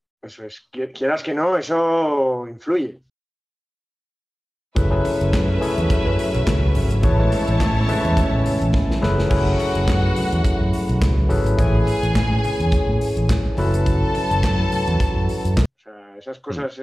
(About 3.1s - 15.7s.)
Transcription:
4.75 fingered electric bass F#1, tine electric piano F#3 C#4 E4 G#4 A4 B4, french horn section F#3 A3 E4 F#4 B4, string section C#4 B4 E5, kick, closed hi-hat
4.90 tine electric piano F#3 C#4 E4 G#4 A4 B4
5.05 open hi-hat, muted conga
5.21 fingered electric bass F#1, closed hi-hat
5.33 fingered electric bass F#2, kick, snare, clap, closed hi-hat, high conga
5.61 tine electric piano F#3 C#4 E4 G#4 A4 C#5, open hi-hat, muted conga, low conga
5.78 fingered electric bass E2, closed hi-hat
5.90 muted fingered electric bass stroke, kick, closed hi-hat, muted conga
6.06 fingered electric bass F#2
6.19 open hi-hat
6.35 fingered electric bass B1, closed hi-hat
6.47 fingered electric bass C#2, kick, snare, clap, closed hi-hat, high conga
6.75 fingered electric bass G#1, open hi-hat, high conga
6.91 closed hi-hat
7.03 fingered electric bass A1, french horn section E3 B3 C#4, tine electric piano A3 E4 G#4 B4 C#5, string section E4 C#5 A5, kick, closed hi-hat
7.19 tine electric piano G#3 A3 E4 B4 C#5
7.32 open hi-hat, muted conga
7.48 fingered electric bass A1, closed hi-hat
7.60 fingered electric bass A2, kick, snare, clap, closed hi-hat, high conga
7.88 tine electric piano G#3 A3 E4 B4 E5, open hi-hat, muted conga, low conga
8.05 fingered electric bass E2, closed hi-hat
8.17 muted fingered electric bass stroke, kick, closed hi-hat, muted conga
8.33 fingered electric bass A2
8.46 open hi-hat, low conga
8.62 fingered electric bass A1, closed hi-hat
8.74 kick, snare, high conga
8.91 snare
9.01 fingered electric bass F#1, tine electric piano F#3 C#4 E4 G#4 A4 B4, french horn section F#3 E4 G#4 A4 B4, snare, high conga
9.19 snare
9.29 fingered electric bass F#1, tine electric piano F#3 C#4 E4 G#4 A4 B4, french horn section F#3 A3 E4 F#4 B4, string section F#4 F#5, kick, crash
9.60 open hi-hat, muted conga
9.75 fingered electric bass F#1, closed hi-hat
9.88 fingered electric bass F#2, kick, snare, clap, closed hi-hat, high conga
10.16 open hi-hat, muted conga, low conga
10.33 fingered electric bass E2, closed hi-hat
10.44 kick, closed hi-hat, muted conga
10.61 fingered electric bass F#2
10.73 open hi-hat
10.89 fingered electric bass B1, closed hi-hat
11.02 fingered electric bass C#2, kick, snare, clap, closed hi-hat, high conga
11.29 fingered electric bass G#1, tine electric piano F#3 C#4 E4 G#4 A4 B4, open hi-hat, high conga
11.46 closed hi-hat
11.57 fingered electric bass A1, tine electric piano A3 E4 G#4 B4 C#5, french horn section A3 C#4 G#4, string section G#4 G#5, kick, closed hi-hat
11.87 open hi-hat, muted conga
12.03 fingered electric bass A1, closed hi-hat
12.15 fingered electric bass A2, kick, snare, clap, closed hi-hat, high conga
12.44 open hi-hat, low conga
12.60 fingered electric bass E2, closed hi-hat
12.72 kick, closed hi-hat, muted conga
12.88 fingered electric bass A2
13.01 open hi-hat
13.17 fingered electric bass A1, closed hi-hat
13.29 kick, snare, clap, closed hi-hat, high conga
13.57 fingered electric bass F#1, tine electric piano F#3 C#4 E4 F#4 A4 B4, french horn section F#3 E4 F#4 A4 B4, string section A4 A5, open hi-hat, high conga
13.74 closed hi-hat
13.86 kick, closed hi-hat
14.15 open hi-hat, muted conga
14.31 fingered electric bass F#1, closed hi-hat
14.43 fingered electric bass F#2, kick, snare, clap, closed hi-hat, high conga
14.72 open hi-hat, muted conga, low conga
14.88 fingered electric bass E2, closed hi-hat
15.00 kick, closed hi-hat, muted conga
15.16 fingered electric bass F#2
15.29 open hi-hat
15.45 fingered electric bass F#2, closed hi-hat
15.57 fingered electric bass B1, kick, snare, clap, closed hi-hat, high conga

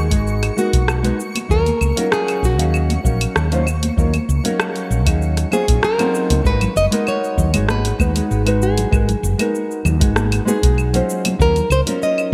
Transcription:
Already playing: fretless electric bass D#2, nylon-string guitar G#4, synth texture C#6
0.10 fretless electric bass G#1, nylon-string guitar G#3 B3 D#4 F#4 G#4, kick, open hi-hat, shaker
0.27 shaker
0.43 cross-stick, open hi-hat, claves
0.56 nylon-string guitar G#3 B3 D#4 F#4 A#4, muted conga, shaker
0.73 fretless electric bass B1, kick, open hi-hat, shaker
0.88 cross-stick, claves, shaker
1.03 nylon-string guitar G#3 B3 D#4 F#4 B4, open hi-hat, muted conga, shaker
1.20 shaker
1.35 open hi-hat, muted conga, claves, shaker
1.49 fretless electric bass D#2, nylon-string guitar F#3 C#4 D#4 F4 A#4, kick, shaker
1.66 open hi-hat, high conga, shaker
1.81 fretless electric bass C#2, claves, shaker
1.96 nylon-string guitar F#3 C#4 D#4 F4 A#4, open hi-hat, muted conga, low conga, shaker
2.12 nylon-string guitar G#4, cross-stick, shaker
2.28 open hi-hat, claves, shaker
2.43 fretless electric bass A#1, nylon-string guitar F#4, kick, shaker
2.58 fretless electric bass D#2, nylon-string guitar F#3 C#4 D#4 G#4 F5, open hi-hat, shaker
2.74 claves, shaker
2.90 open hi-hat, muted conga
3.04 fretless electric bass A#1, nylon-string guitar F#3 C#4 D#4 A#4 F5, kick, shaker
3.21 open hi-hat, claves, shaker
3.36 fretless electric bass D#2, cross-stick, shaker
3.51 nylon-string guitar F#3 C#4 D#4 F4 C5, open hi-hat, high conga, shaker
3.67 claves, shaker
3.83 open hi-hat, high conga, shaker
3.96 fretless electric bass D#2, nylon-string guitar F#3 C#4 D#4 F4 A#4, kick, shaker
4.14 open hi-hat, high conga, claves, shaker
4.29 fretless electric bass C#2, shaker
4.44 nylon-string guitar F#3 C#4 D#4 A#4 F5, open hi-hat, muted conga, low conga, shaker
4.60 cross-stick, claves, shaker
4.76 open hi-hat, shaker
4.91 fretless electric bass A#1, shaker
5.06 fretless electric bass D#2, nylon-string guitar F#3 C#4 D#4 G#4 F5, kick, open hi-hat, claves, shaker
5.22 shaker
5.37 cross-stick, open hi-hat, shaker
5.51 nylon-string guitar F#3 C#4 D#4 F4 G#4 C5, muted conga, claves, shaker
5.68 fretless electric bass A#1, nylon-string guitar F#3 C#4 D#4 F4 G#4, kick, open hi-hat, shaker
5.83 nylon-string guitar A#4, cross-stick, shaker
5.98 nylon-string guitar F#3 C4 C#4 D#4 F4, open hi-hat, muted conga, claves, shaker
6.15 shaker
6.30 fretless electric bass C#2, open hi-hat, muted conga, shaker
6.44 fretless electric bass G#1, nylon-string guitar G#3 B3 D#4 F#4 A#4 B4, kick, shaker
6.61 open hi-hat, low conga, claves, shaker
6.76 fretless electric bass F#1, nylon-string guitar D#5, shaker
6.91 nylon-string guitar G#3 B3 D#4 F#4 A#4, open hi-hat, muted conga, shaker
7.07 nylon-string guitar C#5, claves, shaker
7.24 shaker
7.38 fretless electric bass D#2, kick, low conga, shaker
7.53 fretless electric bass G#1, nylon-string guitar G#3 B3 D#4 F#4 G#4, open hi-hat, claves, shaker
7.69 nylon-string guitar B4, cross-stick, high conga, shaker
7.85 open hi-hat, muted conga
7.99 fretless electric bass D#2, nylon-string guitar G#3 B3 D#4 F#4 B4, kick, high conga, claves, shaker
8.14 nylon-string guitar G#3 B3 D#4 F#4 G#4, open hi-hat, shaker
8.31 fretless electric bass G#1, shaker
8.45 nylon-string guitar G#3 B3 D#4 F#4 B4, open hi-hat, claves, shaker
8.62 nylon-string guitar G#4, shaker
8.78 open hi-hat, low conga, shaker
8.91 fretless electric bass G#1, nylon-string guitar G#3 B3 D#4 F#4 A#4, kick, claves, shaker
9.09 open hi-hat, low conga, shaker
9.23 fretless electric bass F#1, shaker
9.38 nylon-string guitar G#3 B3 D#4 F#4 A#4, open hi-hat, muted conga, claves, shaker
9.55 shaker
9.71 shaker
9.85 fretless electric bass D#2, low conga, claves, shaker
10.00 fretless electric bass G#1, nylon-string guitar G#3 B3 D#4 F#4 G#4, kick, open hi-hat, shaker
10.16 cross-stick, high conga, shaker
10.32 open hi-hat, claves, shaker
10.45 nylon-string guitar G#3 B3 D#4 F#4 G#4 B4, muted conga, high conga, shaker
10.61 fretless electric bass B1, nylon-string guitar G#3 B3 D#4 F#4 G#4, kick, open hi-hat, shaker
10.78 claves, shaker
10.93 nylon-string guitar F#3 C#4 D#4 F4 C5, open hi-hat, muted conga, shaker
11.10 shaker
11.25 open hi-hat, muted conga, low conga, claves, shaker
11.39 fretless electric bass D#2, nylon-string guitar F#3 C#4 D#4 F4 A#4, kick, shaker
11.56 open hi-hat, low conga, shaker
11.70 fretless electric bass C#2, nylon-string guitar C5, claves, shaker
11.86 nylon-string guitar F#3 C#4 D#4 F4 A#4, open hi-hat, muted conga, shaker
12.03 nylon-string guitar D#5, shaker
12.18 claves, shaker

